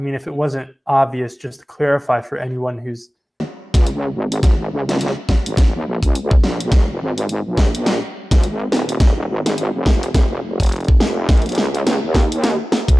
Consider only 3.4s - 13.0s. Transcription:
3.74 C#2, kick, snare, closed hi-hat
3.87 closed hi-hat
4.15 G#1
4.32 closed hi-hat
4.43 kick, snare, closed hi-hat
4.72 C#2
4.89 snare, closed hi-hat
4.97 snare
5.01 closed hi-hat
5.06 snare
5.29 kick, snare
5.46 G#1, closed hi-hat
5.57 kick, snare, closed hi-hat
5.75 D#2
5.87 A#1
6.02 C#2, kick, closed hi-hat
6.15 closed hi-hat
6.31 kick
6.44 A#1, snare
6.60 closed hi-hat
6.72 F1, kick, snare, closed hi-hat
7.01 G#1
7.18 closed hi-hat
7.29 closed hi-hat
7.46 A#1
7.57 kick, snare
7.75 closed hi-hat
7.86 snare, closed hi-hat
8.31 G#1, kick, snare, closed hi-hat
8.43 closed hi-hat
8.72 D#1, snare
8.89 closed hi-hat
9.00 kick, snare, closed hi-hat
9.30 G#1
9.46 snare, closed hi-hat
9.58 closed hi-hat
9.75 F1
9.86 kick, snare
10.03 closed hi-hat
10.14 F1, kick, snare, closed hi-hat
10.44 F1
10.60 kick, closed hi-hat
10.63 closed hi-hat
10.66 closed hi-hat
10.69 closed hi-hat
10.72 closed hi-hat
10.76 closed hi-hat
10.80 closed hi-hat
10.84 kick, closed hi-hat
11.00 snare
11.29 A#1, kick, snare, closed hi-hat
11.33 closed hi-hat
11.37 closed hi-hat
11.42 closed hi-hat
11.46 closed hi-hat
11.49 closed hi-hat
11.52 closed hi-hat
11.55 C#2, snare, closed hi-hat
11.75 closed hi-hat
11.87 snare, closed hi-hat
12.03 D#2
12.15 kick, snare
12.32 closed hi-hat
12.44 snare, closed hi-hat
12.72 snare
12.88 C#2, kick, closed hi-hat

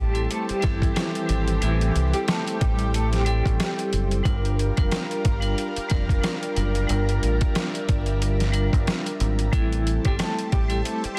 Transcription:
Already playing: G4 C5 E5 A5
0.00 A1 G3
0.13 G3 C4 E4 A4, closed hi-hat
0.30 E3 A3 C4 G4 A4, closed hi-hat
0.49 G3 G4, muted fingered electric bass stroke, closed hi-hat
0.60 G3 C4 E4 A4, kick, snare, closed hi-hat
0.64 G1 E3
0.82 kick, closed hi-hat
0.94 G3 C4 E4 A4, cross-stick, snare, closed hi-hat
1.15 closed hi-hat
1.26 G#1 G3 C4 E4 A4, closed hi-hat
1.48 closed hi-hat
1.62 A1 E3 G3 C4 E4 A4 G5, closed hi-hat
1.81 closed hi-hat
1.95 C2, closed hi-hat
2.13 G3 G4, closed hi-hat
2.28 A3 A4, cross-stick, snare, closed hi-hat
2.47 closed hi-hat
2.60 A1 G3 G4, kick, closed hi-hat
2.79 closed hi-hat
2.94 A3 A4, closed hi-hat
3.13 G3 G4, snare, closed hi-hat
3.25 G3 C4 E4 G4 A4, closed hi-hat
3.46 A1, kick, closed hi-hat
3.60 cross-stick, snare, closed hi-hat
3.79 closed hi-hat
3.93 F#1, closed hi-hat
4.11 closed hi-hat
4.23 G1 G3 D4 F4 G4 A#4 D5 F5 A#5, kick, closed hi-hat
4.45 closed hi-hat
4.59 closed hi-hat
4.77 F1 G3 D4 F4 A#4, kick, closed hi-hat
4.91 cross-stick, snare, closed hi-hat
5.11 closed hi-hat
5.25 G1, kick, closed hi-hat
5.40 G3 D4 F4 A#4, closed hi-hat
5.58 closed hi-hat
5.76 muted fingered electric bass stroke, closed hi-hat
5.88 F1 G3 D4 F4 A#4, kick, snare, closed hi-hat
6.09 kick, closed hi-hat
6.21 G3 D4 F4 A#4, cross-stick, snare, closed hi-hat
6.43 closed hi-hat
6.55 F#1 G3 D4 F4 A#4, closed hi-hat
6.75 closed hi-hat
6.87 G1 G3 D4 F4 A#4 E5, closed hi-hat
7.09 closed hi-hat
7.23 A1, closed hi-hat
7.41 kick, closed hi-hat
7.55 cross-stick, snare, closed hi-hat
7.75 closed hi-hat
7.89 G1, kick, closed hi-hat
8.06 closed hi-hat
8.22 closed hi-hat
8.40 snare, closed hi-hat
8.52 G3 D4 F4 A#4, closed hi-hat
8.73 G1, kick, closed hi-hat
8.87 cross-stick, snare, closed hi-hat
9.06 closed hi-hat
9.20 G#1, closed hi-hat
9.39 closed hi-hat
9.51 A1 E3 G3 C4 E4 G4 A4 C5 E5 A5, kick, closed hi-hat
9.72 closed hi-hat
9.87 closed hi-hat
10.05 G1 G3 C4 E4 G4 A4, kick, closed hi-hat
10.19 A3 A4, cross-stick, snare, closed hi-hat
10.39 closed hi-hat
10.52 A1 G3 G4, kick, closed hi-hat
10.68 G3 C4 E4 A4, closed hi-hat
10.85 E3 A3 C4 G4 A4, closed hi-hat
11.04 G3 G4, muted fingered electric bass stroke, closed hi-hat
11.15 G3 C4

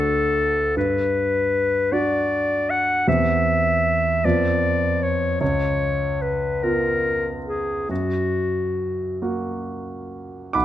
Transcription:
Already playing: D2 D4 F#4 A4
0.76 G2 B4
1.92 D4 F#4 D5
2.70 F#5
3.07 E2 C4 G4 E5
4.25 F2 B3 F4 D5
5.02 C#5
5.41 C#2 C#5
6.22 B4
6.62 B3 F4 A#4
7.46 G#4
7.89 F#2 F#4
9.22 A#3 F#4
10.53 B1 F#5 B5 D6

